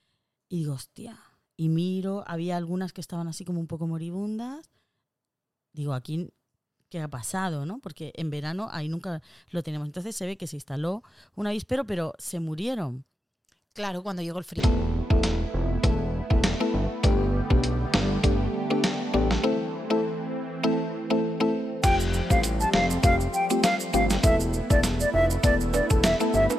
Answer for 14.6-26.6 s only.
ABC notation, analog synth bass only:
X:1
M:4/4
L:1/16
Q:"Swing 16ths" 1/4=100
K:Flyd
V:1 name="Analog synth bass" clef=bass
E,,,3 E,,,3 F,,,2 E,,,3 E,,,2 z G,,, z | G,,,3 B,,,3 G,,,2 G,,,2 z4 A,,,2 | z16 | F,,,3 A,,,3 F,,,2 F,,,2 z4 G,,,2 |
E,,,3 E,,,3 F,,,2 E,,,3 E,,,2 z G,,, z |]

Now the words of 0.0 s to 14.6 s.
Y digo, hostia. Y miro, había algunas que estaban así como un poco moribundas. Digo, aquí, ¿qué ha pasado, no? Porque en verano ahí nunca lo tenemos. Entonces se ve que se instaló un avispero, pero se murieron. Claro, cuando llegó el frío.